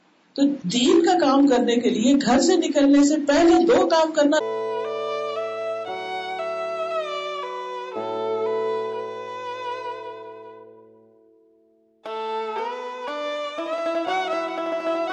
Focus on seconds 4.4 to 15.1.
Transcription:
4.40 6.93 A2 soft
4.40 4.87 B4 medium
4.85 5.37 D5 medium
5.36 5.87 E5 medium
5.88 8.99 F#3 soft
5.88 6.40 F#5 medium
6.39 6.93 E5 medium
6.91 7.45 D5 medium
7.43 7.94 B4 medium
7.94 11.03 A2 medium
7.94 8.48 A4 medium
8.46 8.96 B4 medium
8.97 10.48 B4 medium
12.06 12.53 A3 medium
12.06 12.57 A4 medium
12.56 13.04 B3 medium
12.56 13.09 B4 medium
13.07 13.54 D4 medium
13.07 13.60 D5 medium
13.58 13.64 E4 medium
13.58 14.07 E5 medium
13.66 13.72 E4 medium
13.73 13.77 E4 medium
13.78 13.85 E4 medium
13.86 13.93 E4 medium
13.95 14.01 E4 medium
14.06 15.13 F#3 medium
14.06 14.32 F#4 medium
14.06 14.30 F#5 medium
14.30 14.56 E4 medium
14.30 14.49 E5 medium
14.50 14.59 F#5 medium
14.57 14.65 E4 medium
14.57 15.09 E5 medium
14.66 14.71 E4 soft
14.72 14.79 E4 medium
14.80 14.85 E4 medium
14.86 14.94 E4 medium
14.95 15.02 E4 soft
15.08 15.13 F#5 medium

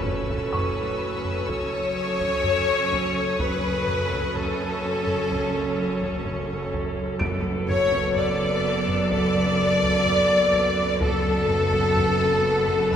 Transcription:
0.00 3.36 F#1 medium
0.00 0.98 F#2 loud
0.00 3.36 F#2 medium
0.00 3.36 C#4 medium
0.00 3.35 F#4 medium
0.00 3.35 A4 medium
0.00 3.36 A4 medium
0.00 1.45 B4 medium
0.00 1.46 B4 medium
0.00 1.51 B4 medium
0.00 3.35 C#5 medium
0.00 6.69 C#6 medium
0.00 3.48 E6 medium
0.00 impact medium
0.06 taiko low medium
0.30 taiko medium
0.53 3.35 C#6 soft
0.53 3.48 D#6 medium
0.53 taiko low medium
1.25 taiko low medium
1.48 3.39 C#5 medium
1.48 3.40 C#5 loud
1.48 taiko medium
2.20 taiko medium
2.44 taiko low medium
2.92 taiko medium
3.39 7.17 F#1 medium
3.39 7.17 F#2 medium
3.39 7.17 C#4 medium
3.39 7.17 F#4 medium
3.39 7.17 A4 medium
3.39 4.33 B4 medium
3.39 4.38 B4 loud
3.39 4.35 B4 loud
3.39 7.17 C#5 medium
3.39 taiko medium
3.48 4.78 D#6 medium
3.87 taiko low medium
4.11 taiko medium
4.34 6.25 A4 medium
4.34 6.26 A4 medium
4.34 6.23 A4 medium
4.34 taiko low medium
5.07 taiko low medium
5.30 taiko medium
6.02 taiko medium
6.25 taiko low medium
6.73 taiko medium
7.19 10.98 F#1 medium
7.19 8.60 F#2 loud
7.19 10.98 F#2 medium
7.19 10.98 B3 medium
7.19 10.98 F#4 medium
7.19 10.98 A4 medium
7.19 11.01 B4 medium
7.19 10.02 D7 medium
7.19 taiko loud
7.68 8.13 C#5 loud
7.68 8.19 C#5 loud
7.68 8.14 C#5 loud
7.68 taiko low medium
7.92 taiko medium
8.16 9.09 D5 medium
8.16 9.11 D5 loud
8.16 9.10 D5 medium
8.16 taiko low medium
8.88 taiko low medium
9.11 10.98 D5 loud
9.11 11.03 D5 loud
9.11 taiko medium
9.83 taiko medium
10.06 taiko low medium
10.53 taiko medium
11.01 12.95 F#1 loud
11.01 12.95 F#2 medium
11.01 12.95 B3 medium
11.01 12.95 F#4 medium
11.01 12.92 A4 loud
11.01 12.89 A4 loud
11.01 12.95 A4 medium
11.01 12.89 A4 loud
11.01 12.95 A4 medium
11.01 12.95 B4 medium
11.01 taiko loud
11.48 taiko low medium
11.72 taiko medium
11.97 taiko low medium
12.68 taiko low medium
12.91 12.95 B4 loud
12.91 taiko medium

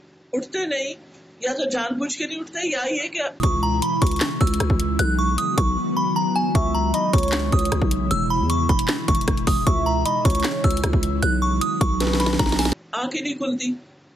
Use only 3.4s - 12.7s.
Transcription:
3.40 3.81 C#2 loud
3.40 4.98 C#3 medium
3.40 4.96 E3 medium
3.40 4.95 G#3 medium
3.40 4.95 E4 medium
3.40 3.60 C#6 medium
3.40 kick loud
3.40 closed hi-hat medium
3.63 3.79 A#5 medium
3.82 3.99 B5 medium
3.82 closed hi-hat medium
4.02 4.20 C#2 loud
4.02 4.38 C#6 medium
4.02 kick medium
4.02 closed hi-hat medium
4.07 closed hi-hat medium
4.11 closed hi-hat medium
4.16 closed hi-hat soft
4.20 snare loud
4.20 clap loud
4.20 closed hi-hat medium
4.41 4.59 C#2 loud
4.41 4.96 E6 medium
4.41 kick loud
4.41 closed hi-hat soft
4.47 closed hi-hat medium
4.54 closed hi-hat medium
4.60 4.69 C#2 loud
4.60 cross-stick medium
4.60 closed hi-hat medium
4.70 4.98 C#2 loud
4.70 kick medium
4.80 closed hi-hat medium
4.99 5.37 B1 loud
4.99 6.53 D#3 medium
4.99 6.53 F#3 medium
4.99 6.53 B3 medium
4.99 6.53 F#4 medium
4.99 5.16 F#6 loud
4.99 closed hi-hat medium
5.19 5.35 C#6 medium
5.38 5.55 D#6 medium
5.38 closed hi-hat medium
5.58 5.76 B1 loud
5.58 5.94 C#6 medium
5.58 kick medium
5.58 closed hi-hat medium
5.97 6.13 B5 medium
6.16 6.33 A#5 medium
6.36 6.52 G#5 medium
6.55 6.92 C#2 loud
6.55 8.09 C#3 medium
6.55 11.19 E3 medium
6.55 8.09 G#3 medium
6.55 9.64 E4 medium
6.55 6.92 E5 medium
6.55 6.72 C#6 medium
6.55 kick loud
6.55 closed hi-hat medium
6.74 6.91 A#5 medium
6.94 7.12 D#5 medium
6.94 7.11 B5 medium
6.94 closed hi-hat medium
7.13 7.51 C#2 loud
7.13 7.68 C#5 medium
7.13 7.50 C#6 medium
7.13 kick medium
7.13 closed hi-hat medium
7.18 closed hi-hat medium
7.23 closed hi-hat medium
7.28 closed hi-hat soft
7.32 snare loud
7.32 clap loud
7.32 closed hi-hat medium
7.52 7.71 C#2 loud
7.52 8.07 D#6 medium
7.52 kick loud
7.52 closed hi-hat medium
7.59 closed hi-hat medium
7.65 closed hi-hat medium
7.72 7.81 C#2 loud
7.72 cross-stick medium
7.72 closed hi-hat medium
7.82 8.10 B1 loud
7.82 kick medium
7.91 closed hi-hat medium
8.11 8.42 E1 loud
8.11 9.65 B2 medium
8.11 11.19 G#3 medium
8.11 8.28 E6 medium
8.11 closed hi-hat medium
8.30 8.47 B5 medium
8.40 8.68 E2 loud
8.50 8.66 C#6 medium
8.50 closed hi-hat medium
8.69 8.88 E1 loud
8.69 9.06 B5 medium
8.69 kick medium
8.69 closed hi-hat medium
8.79 closed hi-hat medium
8.88 snare loud
8.88 clap loud
8.88 closed hi-hat medium
9.08 9.27 E1 loud
9.08 9.45 C#6 medium
9.08 kick loud
9.08 closed hi-hat medium
9.15 closed hi-hat medium
9.21 closed hi-hat soft
9.28 9.46 E1 loud
9.28 kick loud
9.28 cross-stick medium
9.28 closed hi-hat medium
9.37 closed hi-hat soft
9.47 9.66 E1 loud
9.47 9.64 D#6 medium
9.47 kick loud
9.47 open hi-hat medium
9.67 10.04 C#2 loud
9.67 11.21 C#3 medium
9.67 11.21 E4 medium
9.67 10.03 E5 medium
9.67 9.83 C#6 medium
9.67 kick loud
9.67 closed hi-hat medium
9.86 10.03 A#5 medium
10.05 10.24 D#5 medium
10.05 10.22 B5 medium
10.05 closed hi-hat medium
10.25 10.44 C#2 loud
10.25 10.80 C#5 medium
10.25 10.62 C#6 medium
10.25 kick loud
10.25 closed hi-hat medium
10.30 closed hi-hat medium
10.35 closed hi-hat medium
10.40 closed hi-hat soft
10.44 snare loud
10.44 clap loud
10.44 closed hi-hat medium
10.64 10.83 C#2 loud
10.64 11.19 E6 medium
10.64 kick loud
10.64 closed hi-hat soft
10.71 closed hi-hat medium
10.77 closed hi-hat medium
10.84 10.93 C#2 loud
10.84 cross-stick medium
10.84 closed hi-hat medium
10.93 11.21 C#2 loud
10.93 kick medium
11.03 closed hi-hat medium
11.22 11.60 B1 loud
11.22 12.73 D#3 medium
11.22 12.73 F#3 medium
11.22 12.73 B3 medium
11.22 12.73 F#4 medium
11.22 11.39 F#6 loud
11.22 closed hi-hat medium
11.42 11.59 C#6 medium
11.61 11.78 D#6 medium
11.61 closed hi-hat medium
11.81 12.37 B1 loud
11.81 12.18 C#6 medium
11.81 kick loud
11.81 closed hi-hat medium
12.00 12.37 B4 medium
12.00 snare medium
12.00 closed hi-hat medium
12.07 snare medium
12.13 snare medium
12.20 12.37 B5 medium
12.20 snare medium
12.20 closed hi-hat medium
12.26 snare medium
12.33 snare medium
12.39 12.73 B1 loud
12.39 12.56 A#5 medium
12.39 kick medium
12.39 snare medium
12.39 closed hi-hat medium
12.46 snare medium
12.46 closed hi-hat soft
12.52 snare loud
12.59 12.73 G#5 medium
12.59 snare loud
12.59 open hi-hat medium
12.65 snare loud

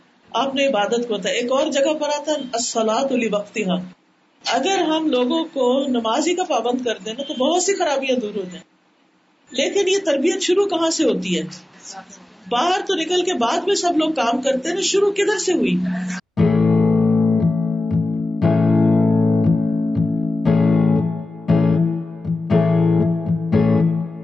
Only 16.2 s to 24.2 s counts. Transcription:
16.37 17.39 A2 medium
16.37 17.42 E3 medium
16.37 18.43 A3 medium
16.37 18.44 C#4 medium
16.37 17.43 G#4 medium
17.40 17.61 A2 soft
17.40 17.62 E3 soft
17.91 18.11 A2 medium
17.91 18.13 E3 medium
18.42 19.43 A2 medium
18.42 19.46 E3 medium
18.42 20.46 A3 medium
18.42 20.46 C#4 medium
18.42 19.47 G#4 medium
19.44 19.65 A2 medium
19.44 19.66 E3 medium
19.95 20.16 A2 soft
19.95 20.16 E3 medium
20.45 20.95 A2 medium
20.45 20.98 E3 medium
20.45 20.97 A3 medium
20.45 20.97 C#4 medium
20.45 20.99 G#4 medium
20.96 21.17 A2 medium
20.96 21.18 E3 medium
21.48 21.73 A2 medium
21.48 21.74 E3 medium
21.48 21.74 A3 medium
21.48 21.74 C#4 medium
21.48 21.74 G#4 medium
21.74 21.94 A2 soft
21.74 21.95 E3 medium
22.25 22.45 A2 soft
22.25 22.46 E3 soft
22.50 22.99 A2 medium
22.50 23.02 E3 medium
22.50 23.01 A3 medium
22.50 23.02 C#4 medium
22.50 23.03 G#4 medium
23.00 23.21 A2 soft
23.00 23.22 E3 medium
23.26 23.47 A2 soft
23.26 23.48 E3 soft
23.52 23.76 A2 medium
23.52 23.78 E3 medium
23.52 23.78 A3 medium
23.52 23.78 C#4 medium
23.52 23.78 G#4 medium
23.77 23.98 A2 soft
23.77 23.99 E3 medium

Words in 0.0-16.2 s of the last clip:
آپ نے عبادت کو تھا، ایک اور جگہ پر آتا السلاط علی وقتی اگر ہم لوگوں کو نمازی کا پابند کر دیں نا، تو بہت سی خرابیاں دور ہو جائیں۔ لیکن یہ تربیت شروع کہاں سے ہوتی ہے؟ باہر تو نکل کے بعد میں سب لوگ کام کرتے ہیں، شروع کدھر سے ہوئی؟